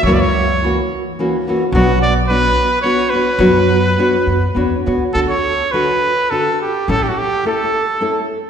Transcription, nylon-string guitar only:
X:1
M:3/4
L:1/8
Q:1/4=107
K:Bm
V:1 name="Nylon-string guitar"
[F,,C,E,^A,CF] z [E,A,CF] z [E,A,CF] [E,A,CF] | [B,,F,B,DFc] z [B,DFc] z [B,DFc] [B,DFc] | [B,,F,B,DFc] z [B,DFc] z [B,DFc] [B,DFc] | [K:D] [D,DFA] z [D,DFA] z [D,DFA] z |
[A,,A,CEA] z [A,CEA] z [A,CEA] z |]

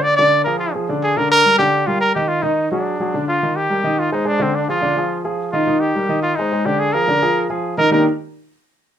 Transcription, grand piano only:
X:1
M:4/4
L:1/8
Q:1/4=213
K:Eb
V:1 name="Grand piano"
[D,Dd] [D,Dd]2 [F,FA]2 [F,FA] [D,Dd]2 | [D,Dd]2 [G,GB] [D,Dd]2 [G,GB]2 [E,Ee]- | [E,Ee] [E,Ee]2 [_G,_GA]2 [^F,^FA] [D,Dd]2 | [E,Ee]2 [G,GB] [E,Ee]2 [A,Ac] [A,Ac] [D,Dd]- |
[D,Dd] [F,FA] [D,Dd] [F,FA]2 [F,FA]2 [E,Ee] | [E,Ee]2 [G,GB] [E,Ee]2 [A,Ac] [A,Ac] [D,Dd]- | [D,Dd] [F,FA] [D,Dd] [F,FA]2 [F,FA]2 [E,Ee] | [E,B,DEGB] z6 z |]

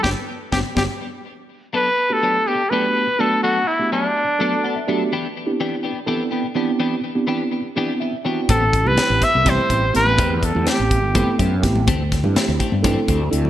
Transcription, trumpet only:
X:1
M:7/8
L:1/16
Q:1/4=124
K:G
V:1 name="Trumpet"
G2 z2 G2 G2 z6 | B3 A3 G2 B4 A2 | F2 E2 D8 z2 | z12 z2 |
z12 z2 | A3 B3 e2 c4 B2- | B3/2 B/2 A2 G6 z4 | z12 z2 |]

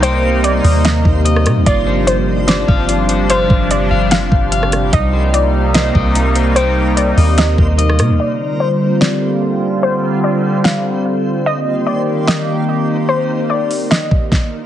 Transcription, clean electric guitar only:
X:1
M:4/4
L:1/8
Q:1/4=147
K:Cm
V:1 name="Clean electric guitar"
[Eceg]3 e3 e2 | F c3 c f F c | f3 f3 f2 | E c3 c e E c |
g3 e3 e2 | z8 | z8 | z8 |
z8 |]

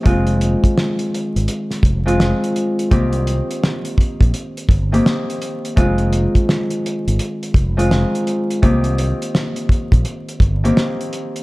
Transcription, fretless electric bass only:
X:1
M:4/4
L:1/16
Q:"Swing 16ths" 1/4=84
K:Fm
V:1 name="Fretless electric bass" clef=bass
F,,,3 z4 A,,, z2 F,,,3 z3 | C,,3 z4 B,,, z2 G,,,2 z4 | F,,,3 z4 A,,, z2 F,,,3 z3 | C,,3 z4 B,,, z2 G,,,2 z4 |]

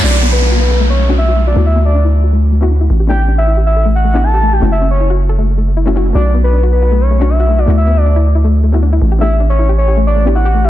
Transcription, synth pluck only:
X:1
M:4/4
L:1/16
Q:1/4=157
K:Bm
V:1 name="Synth pluck"
[A,CDF]8- [A,CDF]3 [A,CDF] z4 | [A,B,EF]8- [A,B,EF]3 [A,B,EF] z4 | [B,DEG]8- [B,DEG]3 [B,DEG] z4 | [A,CEF]8- [A,CEF]3 z2 [A,CEF] [A,CEF]2 |
[A,CDF]8- [A,CDF]3 [A,CDF] z4 | [A,B,EF]8- [A,B,EF]3 [A,B,EF] z4 | [B,DEG]8- [B,DEG]3 [B,DEG] z4 |]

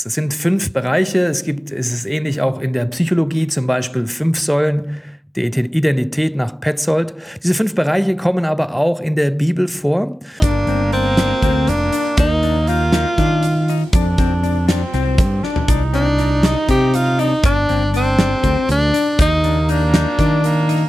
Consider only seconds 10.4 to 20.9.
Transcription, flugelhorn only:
X:1
M:7/8
L:1/8
Q:1/4=120
K:Gphr
V:1 name="Flugelhorn"
B,6- B, | B,6 z | D3 C3 D | E6- E |
D6 z | B,4- B, B,2 |]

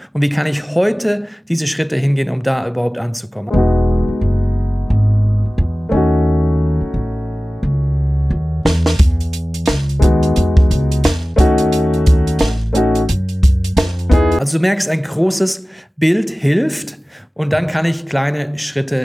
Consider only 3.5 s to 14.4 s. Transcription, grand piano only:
X:1
M:4/4
L:1/8
Q:"Swing 16ths" 1/4=88
K:E
V:1 name="Grand piano"
[G,B,DF]6- [G,B,DF] [A,CDF]- | [A,CDF]6- [A,CDF] z | z3 [G,B,DF]3 z [A,CDF]- | [A,CDF]2 z [A,CDF] z3 [B,DEG] |]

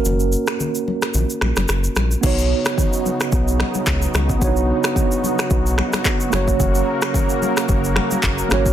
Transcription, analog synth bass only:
X:1
M:4/4
L:1/16
Q:"Swing 16ths" 1/4=110
K:B
V:1 name="Analog synth bass" clef=bass
F,,,3 z4 z A,,, z A,,, F,,, F,,,2 A,,,2 | B,,,3 z4 z B,,,3 z C,,2 C,,2 | B,,,3 z4 z B,,,3 z3 F,,,2- | F,,,3 z4 z F,,,3 z F,,,2 G,,,2 |]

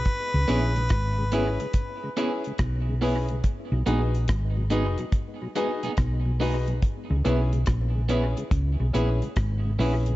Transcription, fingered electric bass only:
X:1
M:4/4
L:1/16
Q:"Swing 16ths" 1/4=71
K:C#dor
V:1 name="Fingered electric bass" clef=bass
z C,, A,,,2 G,,,3 z4 z B,,,4 | z B,,, A,,,2 G,,,3 z4 z B,,,4 | z C,, B,,,2 A,,,3 z C,, B,,, A,,, z G,,,2 A,,,2 |]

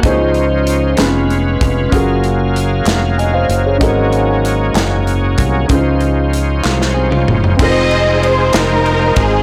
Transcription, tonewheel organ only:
X:1
M:6/8
L:1/8
Q:3/8=63
K:Db
V:1 name="Tonewheel organ"
[_F,=F,DEc]3 [A,DF_c]3 | [G,B,Af]6 | [G,B,D=GA]6 | [E,F,DEc]6 |
[A,CEFc]6 |]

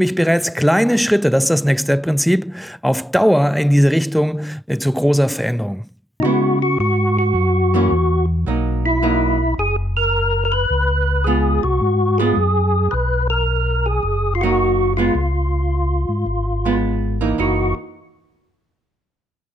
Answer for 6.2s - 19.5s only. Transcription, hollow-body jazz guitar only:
X:1
M:4/4
L:1/8
Q:"Swing" 1/4=108
K:F#
V:1 name="Hollow-body jazz guitar"
[G,B,=E] z4 [=E,A,C] z2 | [F,A,D]2 [F,A,D] z4 z | z2 [G,B,E] z2 [G,B,E] z2 | z4 z [F,A,D]2 [G,B,E] |
z4 z [G,B,E]2 [=E,A,D] | [=E,A,D] z6 z |]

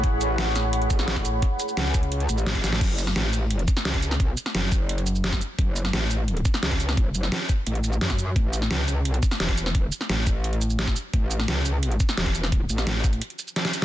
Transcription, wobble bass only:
X:1
M:4/4
L:1/8
Q:1/4=173
K:F#m
V:1 name="Wobble bass" clef=bass
A,,,8 | z2 C,,3 A,,,3 | F,,,2 A,,,3 z C,,2- | C,, z F,,,4- F,,, z |
F,,,2 A,,,3 z C,,2- | C,, F,,, z2 A,,,2 F,,2 | A,,,2 C,,3 z E,,,2- | E,,, z A,,,4- A,,, z |
A,,,2 C,,3 z E,,,2- | E,,, A,,,3 z4 |]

